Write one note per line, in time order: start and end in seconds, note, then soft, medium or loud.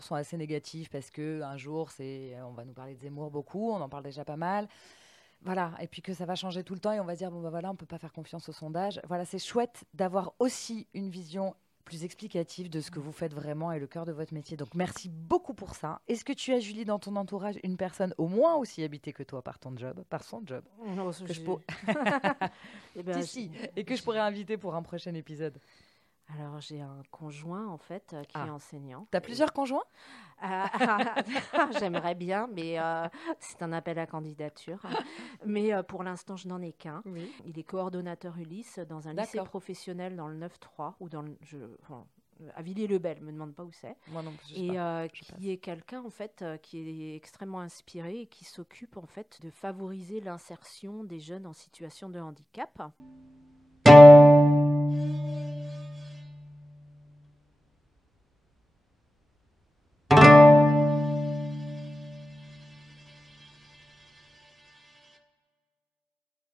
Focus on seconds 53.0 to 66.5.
53.00 53.89 D#3 medium
53.00 53.77 C4 soft
53.00 53.84 D4 medium
53.86 57.26 D3 medium
53.86 55.09 D4 medium
55.09 55.34 D#4 medium
55.34 55.77 D4 medium
55.77 56.02 D#4 medium
56.02 57.24 D4 medium
60.11 65.06 D3 soft
60.17 65.12 A3 soft
60.21 65.16 D4 soft
60.21 65.15 D4 medium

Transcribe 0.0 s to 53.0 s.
sont assez négatifs parce que un jour, c'est, on va nous parler de Zemmour beaucoup, on en parle déjà pas mal. Voilà, et puis que ça va changer tout le temps et on va dire bon bah voilà, on peut pas faire confiance au sondage. Voilà, c'est chouette d'avoir aussi une vision plus explicatif de ce que vous faites vraiment et le cœur de votre métier. Donc merci beaucoup pour ça. Est-ce que tu as, Julie, dans ton entourage, une personne au moins aussi habitée que toi par ton job, par son job Non, que je eh ben, si, et que je pourrais inviter pour un prochain épisode alors j'ai un conjoint en fait euh, qui est ah. enseignant. Tu as plusieurs conjoints? Euh, J'aimerais bien, mais euh, c'est un appel à candidature. Mais pour l'instant, je n'en ai qu'un. Il est coordonnateur Ulysse dans un lycée professionnel dans le 9-3 ou dans le, je, à Villiers-le-Bel, me demande pas où c'est. Moi non Et qui est quelqu'un en fait qui est extrêmement inspiré et qui s'occupe en fait de favoriser l'insertion des jeunes en situation de handicap